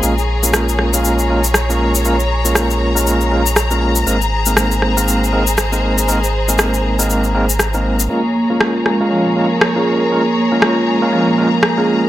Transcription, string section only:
Already playing: G#4
0.04 C#5 A#5
4.07 G#4 C5
8.10 G#4 C#5 A#5

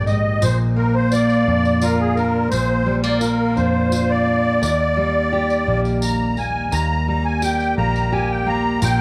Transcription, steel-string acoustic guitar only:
Already playing: D#3 G3 A#3 G4
0.06 G#2
0.42 A#2
0.76 A#3
1.12 F4
1.47 D4
1.82 F4
2.17 D4
2.51 A#2
2.86 G3
3.04 A#3
3.21 F4
3.56 D4
3.92 F4
4.27 D4
4.62 D#2
4.97 G3
5.33 G4
5.67 A#3
6.38 A#3
6.71 D#2
7.08 G3
7.42 G4
7.78 A#3
8.12 G4
8.46 A#3
8.82 A#2

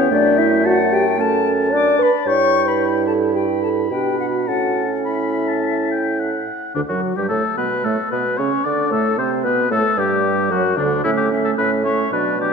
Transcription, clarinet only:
Already playing: B3
0.11 A3
1.18 C#4
1.73 D4
2.28 E4
3.92 D4
4.47 C#4
6.76 D3
6.88 F#3
7.15 G3
7.29 A3
7.57 B3
7.84 A3
8.11 B3
8.38 C#4
8.64 D4
8.91 A3
9.18 C4
9.45 B3
9.70 A3
9.97 G3
10.51 F#3
10.77 D3
11.05 C#4
11.32 C#4
11.58 C#4
11.85 C#4
12.12 D4
12.40 D4

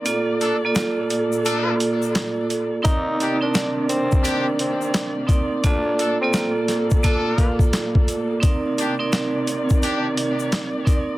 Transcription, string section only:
Already playing: A#3 D5
0.07 A#2 A4
2.85 C3 D#3 A#3 D5
5.64 A#2 A4
8.44 C3 D#3 D5

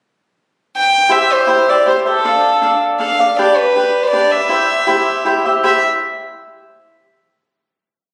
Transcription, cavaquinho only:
1.09 E4 G4 C5 E5
1.47 E4 G4 C5 E5
1.68 G4 C5 E5
1.85 E4 G4 C5 E5
2.06 G4 C5 E5
2.25 D4 A4 D5 F5
2.62 D4 A4 D5 F5
3.00 D4 A4 D5 F5
3.19 A4 D5 F5
3.38 D4 G4 B4 D5
3.76 D4 G4 B4 D5
4.13 D4 G4 B4 D5
4.31 G4 B4 D5
4.49 E4 G4 C5 E5
4.87 E4 G4 C5 E5
5.25 E4 G4 C5 E5
5.45 G4 C5 E5
5.63 E4 G4 C5 E5

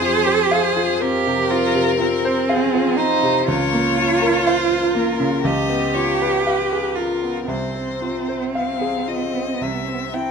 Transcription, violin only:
Already playing: C5
0.52 C5
1.01 A#4
2.48 G#4
2.97 C5
3.49 C#5
4.46 C5
4.96 A#4
5.45 D#5
5.94 C#5
6.45 B4
6.96 A#4
7.48 C5
8.54 F5
9.07 D#5
9.62 E5
10.14 G5

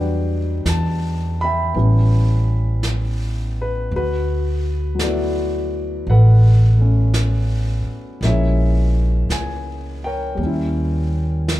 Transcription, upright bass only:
Already playing: E2
0.65 E2
1.74 A1
3.91 D2
6.07 A1
7.85 muted upright bass stroke
8.21 A#1
9.29 C#2
10.37 D#2

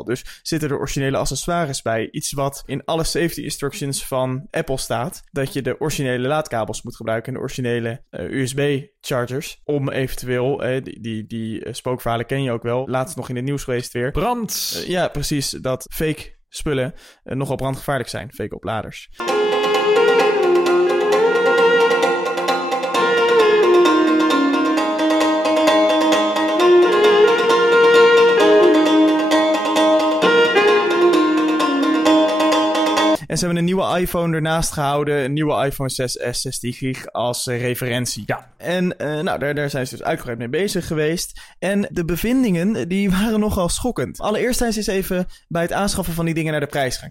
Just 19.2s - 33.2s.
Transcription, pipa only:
19.28 F3 C4
19.52 F3 C4
19.63 F3 C4
19.74 F3 C4
19.96 F3 C4
20.08 F3 C4
20.19 F3 C4
20.43 F3 C4
20.55 F3 C4
20.66 F3 C4
20.89 F3 C4
21.00 F3 C4
21.12 F3 C4
21.35 F3 C4
21.46 F3 C4
21.58 F3 C4
21.80 F3 C4
21.90 F3 C4
22.02 F3 C4
22.25 F3 C4
22.37 F3 C4
22.48 F3 C4
22.71 F3 C4
22.83 F3 C4
22.94 A#3 F4
23.17 A#3 F4
23.28 A#3 F4
23.39 A#3 F4
23.63 A#3 F4
23.74 A#3 F4
23.85 A#3 F4
24.07 A#3 F4
24.20 A#3 F4
24.30 A#3 F4
24.53 A#3 F4
24.65 A#3 F4
24.77 G#3 D#4
24.99 G#3 D#4
25.10 G#3 D#4
25.20 G#3 D#4
25.45 G#3 D#4
25.56 G#3 D#4
25.67 G#3 D#4
25.89 G#3 D#4
26.01 G#3 D#4
26.12 G#3 D#4
26.36 G#3 D#4
26.48 G#3 D#4
26.59 A#3 F4
26.82 A#3 F4
26.92 A#3 F4
27.04 A#3 F4
27.27 A#3 F4
27.38 A#3 F4
27.49 A#3 F4
27.72 A#3 F4
27.84 A#3 F4
27.94 A#3 F4
28.17 A#3 F4
28.29 A#3 F4
28.40 G#3 D#4
28.63 G#3 D#4
28.74 G#3 D#4
28.85 G#3 D#4
29.08 G#3 D#4
29.19 G#3 D#4
29.31 G#3 D#4
29.54 G#3 D#4
29.65 G#3 D#4
29.76 G#3 D#4
29.99 G#3 D#4
30.11 G#3 D#4
30.22 A#3 F4
30.45 A#3 F4
30.57 A#3 F4
30.67 A#3 F4
30.90 A#3 F4
31.01 A#3 F4
31.13 A#3 F4
31.37 A#3 F4
31.48 A#3 F4
31.60 A#3 F4
31.83 A#3 F4
31.94 A#3 F4
32.05 G#3 D#4
32.28 G#3 D#4
32.40 G#3 D#4
32.52 G#3 D#4
32.75 G#3 D#4
32.86 G#3 D#4
32.97 G#3 D#4

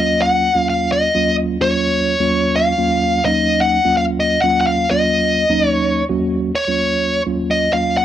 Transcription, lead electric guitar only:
Already playing: D#5
0.22 F#5
0.57 F5
0.69 F5
0.92 D#5
1.62 C#5
2.56 F5
3.25 D#5
3.61 F#5
3.97 F5
4.20 D#5
4.42 F#5
4.61 F#5
4.67 F5
4.91 D#5
5.69 C#5
6.55 C#5
7.51 D#5
7.73 F5
7.97 F#5

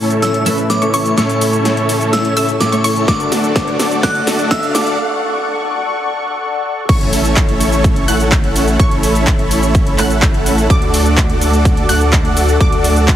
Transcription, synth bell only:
0.22 E6
0.70 D6
0.94 C#6
1.17 C#6
2.13 E6
2.60 D6
2.84 C#6
3.08 D6
4.03 F#6
4.51 E6
4.75 D6

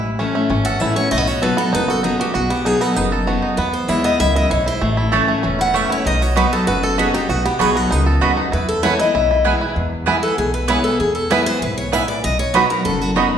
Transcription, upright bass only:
Already playing: A1
0.50 G#1
0.80 A1
1.12 B1
1.74 F#1
2.35 B1
2.97 F#1
3.58 E2
3.89 D#2
4.20 C#2
4.51 B1
4.82 A1
5.44 E1
6.06 B1
6.67 F#1
7.29 B1
7.60 B1
7.92 C#2
8.22 D#2
8.53 E2
9.15 B1
9.76 E2
10.38 B1
11.00 E2
11.62 B1
12.25 B1
12.85 F#1

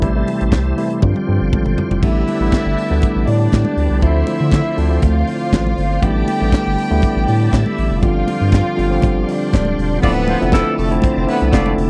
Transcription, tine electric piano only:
0.01 C3 E3 G3 A3 E4
0.14 C3 E3 G3 A3 E4
0.77 C3 E3 G3 A3 E4
1.02 D3 F3 G3 C4 F4
1.26 D3 F3 G3 C4 F4
1.53 F4 A4
1.78 E4 G4
2.02 D3 G3 A3 B3 E4
2.40 D3 G3 A3 B3 E4
2.90 D3 G3 A3 B3 E4
4.02 D3 F3 A3 C4 E4
4.77 D3 F3 A3 C4 D4
4.90 D3 F3 A3 C4 F4
6.02 D3 G3 A3 B3 E4
6.40 D3 G3 A3 B3 G4
6.90 D3 G3 A3 B3 E4
8.01 D3 F3 G3 C4 F4
8.75 D3 F3 G3 C4 F4
8.90 D3 F3 G3 C4 G4
10.02 D3 F3 A3 C4 E4
10.40 D3 F3 A3 C4 E4
10.90 D3 F3 A3 C4 E4
11.27 D3 F3 A3 C4 E4
11.66 D3 F3 A3 C4 E4

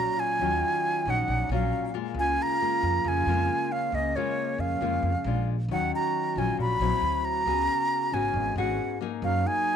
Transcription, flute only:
Already playing: A#5
0.20 G#5
1.10 F#5
1.54 F5
2.19 G#5
2.42 A#5
3.08 G#5
3.72 F5
3.95 D#5
4.16 C#5
4.60 F5
5.72 F#5
5.95 A#5
6.38 G#5
6.61 B5
7.25 A#5
8.14 G#5
8.58 F#5
9.24 F5
9.47 G#5

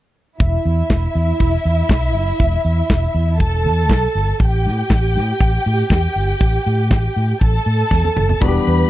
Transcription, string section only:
0.40 E4 E5
3.40 A4 A5
4.41 G4 G5
7.41 A4 A5
8.42 B4 B5

